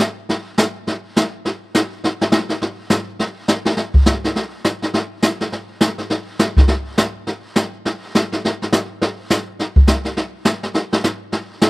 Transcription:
0.29 brush sweep soft
0.29 snare soft
0.58 snare medium
0.58 hi-hat pedal medium
0.87 brush sweep soft
0.87 snare soft
1.16 snare medium
1.16 hi-hat pedal medium
1.45 brush sweep soft
1.45 snare soft
1.74 snare medium
1.74 hi-hat pedal medium
2.04 brush sweep soft
2.04 snare soft
2.21 snare soft
2.32 snare medium
2.32 hi-hat pedal soft
2.49 snare soft
2.61 brush sweep soft
2.61 snare soft
2.90 snare medium
2.90 hi-hat pedal medium
3.19 brush sweep soft
3.19 snare soft
3.48 snare medium
3.48 hi-hat pedal medium
3.65 snare soft
3.77 brush sweep soft
3.77 snare soft
3.94 kick soft
4.06 snare medium
4.06 hi-hat pedal medium
4.24 snare soft
4.35 brush sweep soft
4.35 snare soft
4.64 snare medium
4.64 hi-hat pedal soft
4.82 snare soft
4.94 brush sweep soft
4.94 snare soft
5.22 snare medium
5.22 hi-hat pedal medium
5.40 snare soft
5.52 brush sweep soft
5.52 snare soft
5.80 snare medium
5.80 hi-hat pedal medium
5.98 snare soft
6.10 brush sweep soft
6.10 snare soft
6.39 snare medium
6.39 hi-hat pedal medium
6.57 kick medium
6.57 snare soft
6.68 brush sweep soft
6.68 snare soft
6.97 snare medium
6.97 hi-hat pedal medium
7.27 brush sweep soft
7.27 snare soft
7.56 snare medium
7.56 hi-hat pedal medium
7.85 brush sweep soft
7.85 snare soft
8.15 snare medium
8.15 hi-hat pedal medium
8.32 snare soft
8.45 brush sweep soft
8.45 snare soft
8.62 snare soft
8.72 snare medium
8.72 hi-hat pedal medium
9.02 brush sweep soft
9.02 snare soft
9.30 snare medium
9.30 hi-hat pedal medium
9.59 brush sweep soft
9.59 snare soft
9.76 kick medium
9.87 snare medium
9.87 hi-hat pedal medium
10.05 snare soft
10.17 brush sweep soft
10.17 snare soft
10.45 snare medium
10.45 hi-hat pedal medium
10.63 snare soft
10.74 brush sweep soft
10.74 snare soft
10.93 snare soft
11.04 snare medium
11.04 hi-hat pedal medium
11.32 brush sweep soft
11.32 snare soft
11.61 snare medium
11.61 hi-hat pedal soft

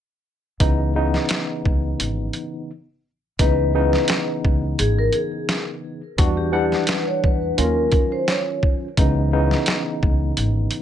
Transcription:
0.60 1.15 C#2 loud
0.60 0.92 C#3 medium
0.60 0.93 E3 medium
0.60 0.93 B3 medium
0.60 0.93 D#4 loud
0.60 kick loud
0.60 closed hi-hat medium
0.95 2.70 C#3 medium
0.95 2.70 E3 medium
0.95 2.70 B3 medium
0.95 2.70 D#4 loud
1.14 snare soft
1.29 snare loud
1.29 closed hi-hat medium
1.65 1.93 C#2 medium
1.65 kick loud
2.00 2.27 G#1 medium
2.00 closed hi-hat medium
2.33 closed hi-hat soft
3.39 3.94 C#2 loud
3.39 3.72 C#3 medium
3.39 3.72 E3 medium
3.39 3.72 B3 medium
3.39 3.72 D#4 loud
3.39 4.24 B4 loud
3.39 kick loud
3.39 closed hi-hat loud
3.74 6.00 C#3 medium
3.74 6.00 E3 medium
3.74 6.01 B3 medium
3.74 6.01 D#4 loud
3.93 snare soft
4.08 snare loud
4.08 closed hi-hat medium
4.45 4.72 C#2 medium
4.45 kick loud
4.79 5.07 G#1 loud
4.79 4.96 G#4 medium
4.79 closed hi-hat medium
4.99 5.13 A#4 medium
5.13 5.64 G#4 medium
5.13 closed hi-hat soft
5.49 snare loud
5.49 closed hi-hat medium
6.18 6.73 E2 loud
6.18 6.51 E3 medium
6.18 6.51 G3 medium
6.18 6.51 D4 medium
6.18 6.51 F#4 loud
6.18 kick loud
6.18 closed hi-hat loud
6.37 6.52 G4 medium
6.52 7.57 E3 loud
6.52 7.58 G3 medium
6.52 7.58 D4 medium
6.52 6.85 G4 medium
6.52 7.58 F#5 loud
6.72 snare soft
6.87 7.05 B4 medium
6.87 snare loud
6.87 closed hi-hat medium
7.07 7.22 C#5 medium
7.24 7.51 E2 medium
7.24 7.55 B4 medium
7.24 kick loud
7.57 7.85 D#2 loud
7.57 8.87 D#3 medium
7.57 8.87 F#3 medium
7.57 8.87 C#4 medium
7.57 8.87 F4 loud
7.57 8.09 A#4 medium
7.57 closed hi-hat loud
7.92 kick medium
7.92 closed hi-hat soft
8.12 8.26 C5 medium
8.28 8.59 C#5 medium
8.28 snare loud
8.28 closed hi-hat medium
8.63 kick medium
8.97 9.52 C#2 loud
8.97 9.30 C#3 medium
8.97 9.30 E3 medium
8.97 9.30 B3 medium
8.97 9.31 D#4 loud
8.97 kick loud
8.97 closed hi-hat loud
9.33 10.82 C#3 medium
9.33 10.82 E3 medium
9.33 10.82 B3 medium
9.33 10.82 D#4 loud
9.51 snare soft
9.66 snare loud
9.66 closed hi-hat medium
10.03 10.30 C#2 medium
10.03 kick loud
10.37 10.65 G#1 medium
10.37 closed hi-hat medium
10.71 closed hi-hat soft

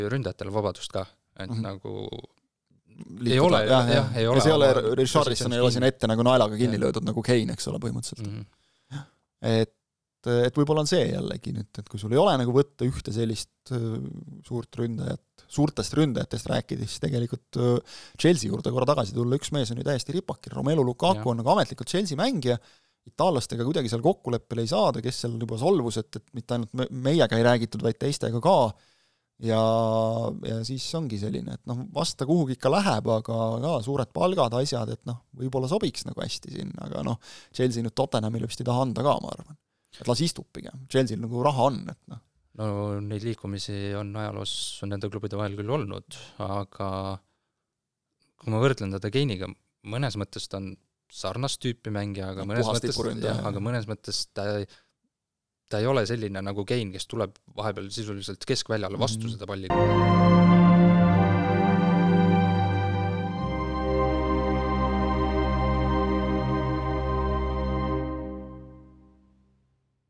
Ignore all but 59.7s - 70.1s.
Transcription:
59.70 61.16 G#1 soft
59.70 61.12 G#2 soft
59.70 61.15 G#2 medium
59.70 63.05 F3 soft
59.70 61.14 C4 soft
59.70 61.01 D4 soft
59.70 63.05 D4 soft
59.70 61.05 F4 soft
59.70 61.15 F4 soft
59.70 61.16 C5 soft
59.70 61.19 C5 soft
59.70 59.87 A#5 medium
59.88 60.50 C6 medium
60.51 61.17 F5 soft
60.98 63.34 G2 soft
61.02 63.36 D4 soft
61.06 63.38 F4 soft
61.11 63.02 G1 soft
61.11 63.02 G2 soft
61.11 63.41 B4 soft
61.15 63.02 G4 soft
61.15 63.02 B4 soft
61.15 63.37 G5 medium
63.37 67.88 C2 soft
63.37 67.88 C3 soft
63.37 67.89 C3 soft
63.37 67.89 G3 soft
63.37 67.89 D#4 soft
63.37 67.89 G4 soft
63.37 67.89 C5 soft
63.37 67.89 C6 soft
63.44 67.95 C4 soft
63.51 68.02 D#4 soft
63.58 68.09 G4 soft
63.65 68.16 C5 soft
63.72 68.23 G5 soft

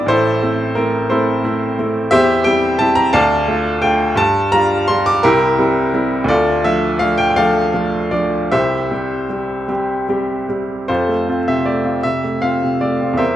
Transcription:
0.00 0.12 G#1 medium
0.00 0.12 B3 soft
0.00 0.12 D4 medium
0.00 0.09 E4 medium
0.00 0.12 G#4 medium
0.00 0.12 B4 medium
0.00 0.12 D5 medium
0.00 0.11 E5 medium
0.06 0.41 A1 medium
0.06 0.41 E4 medium
0.06 0.73 A4 medium
0.06 0.77 C5 loud
0.42 0.74 A3 soft
0.42 0.74 C4 medium
0.42 0.74 E4 medium
0.75 1.07 A3 soft
0.75 1.07 C4 soft
0.75 1.08 E4 soft
0.75 1.10 A#4 medium
1.10 1.42 A3 medium
1.10 1.42 C4 medium
1.10 1.42 E4 medium
1.10 1.43 A4 medium
1.10 1.44 C5 medium
1.44 1.75 A3 medium
1.44 1.75 C4 medium
1.44 1.75 E4 medium
1.79 2.09 A3 medium
1.79 2.09 C4 medium
1.79 2.10 E4 medium
2.11 2.45 E2 medium
2.11 2.44 G4 medium
2.11 2.44 C5 medium
2.11 2.45 E5 loud
2.44 2.77 G3 medium
2.44 2.77 C4 medium
2.44 2.77 E4 medium
2.44 2.79 G5 loud
2.79 3.11 G3 soft
2.79 3.11 C4 soft
2.79 3.11 E4 medium
2.79 2.97 A5 loud
2.95 3.14 A#5 loud
3.13 3.47 D2 medium
3.13 3.79 D5 medium
3.13 3.79 F5 medium
3.13 3.83 A5 loud
3.48 3.80 A3 medium
3.48 3.80 D4 medium
3.48 3.80 F4 medium
3.82 4.15 A3 medium
3.82 4.15 D4 medium
3.82 4.15 F4 medium
3.82 4.18 G5 loud
4.15 4.51 G2 medium
4.15 4.53 A5 loud
4.52 4.85 G3 medium
4.52 4.85 D4 medium
4.52 4.86 F4 medium
4.52 4.88 A#5 loud
4.88 5.21 G3 soft
4.88 5.21 D4 soft
4.88 5.21 F4 soft
4.88 5.06 C6 loud
5.06 5.24 D6 loud
5.23 5.58 C2 medium
5.23 5.58 E4 medium
5.23 6.25 G4 medium
5.23 6.28 A#4 loud
5.59 5.90 G3 medium
5.59 5.90 C4 medium
5.59 5.91 E4 medium
5.94 6.25 G3 medium
5.94 6.26 C4 soft
5.94 6.26 E4 medium
6.24 6.61 D2 medium
6.28 6.62 F4 medium
6.28 6.62 A4 medium
6.28 6.64 D5 loud
6.64 6.97 F3 soft
6.64 6.97 A3 soft
6.64 6.98 D4 medium
6.64 7.00 E5 medium
6.99 7.34 F3 soft
6.99 7.34 A3 soft
6.99 7.34 D4 soft
6.99 7.18 F5 medium
7.18 7.29 G5 loud
7.30 7.37 G5 medium
7.36 7.71 F3 medium
7.36 7.71 A3 medium
7.36 7.71 D4 medium
7.36 8.09 A4 medium
7.36 8.08 D5 medium
7.36 8.12 F5 loud
7.74 8.08 F3 soft
7.74 8.08 A3 medium
7.74 8.08 D4 medium
8.11 8.48 F3 soft
8.11 8.48 A3 soft
8.11 8.48 D4 medium
8.11 8.51 D5 medium
8.51 8.90 C2 medium
8.51 8.90 G4 medium
8.51 9.65 C5 medium
8.51 9.69 E5 medium
8.91 9.26 G3 soft
8.91 9.26 C4 soft
8.91 9.26 G4 soft
9.30 9.65 G3 soft
9.30 9.65 C4 soft
9.30 9.65 G4 soft
9.68 10.04 G3 medium
9.68 10.05 C4 soft
9.68 10.05 G4 medium
10.09 10.45 G3 soft
10.09 10.46 C4 soft
10.09 10.46 G4 medium
10.49 10.85 G3 soft
10.49 10.85 C4 soft
10.49 10.85 G4 soft
10.88 13.16 F2 medium
10.88 11.28 F4 medium
10.88 11.44 A4 medium
10.88 11.47 C5 medium
11.08 11.40 A3 soft
11.29 11.46 C4 soft
11.29 11.46 F4 soft
11.48 11.79 C3 soft
11.48 11.67 E5 medium
11.66 11.97 A3 soft
11.66 12.04 D5 medium
11.85 12.03 C4 soft
11.85 12.03 F4 soft
12.03 12.36 C3 soft
12.03 12.43 E5 medium
12.24 12.55 A3 soft
12.42 12.61 C4 soft
12.42 12.61 F4 soft
12.42 12.81 F5 medium
12.63 12.94 C3 soft
12.81 13.12 A3 soft
12.81 13.19 D5 medium
13.01 13.18 C4 soft
13.01 13.18 F4 soft
13.13 13.35 E2 medium
13.17 13.35 A#4 medium
13.17 13.35 C5 medium
13.17 13.35 E5 medium

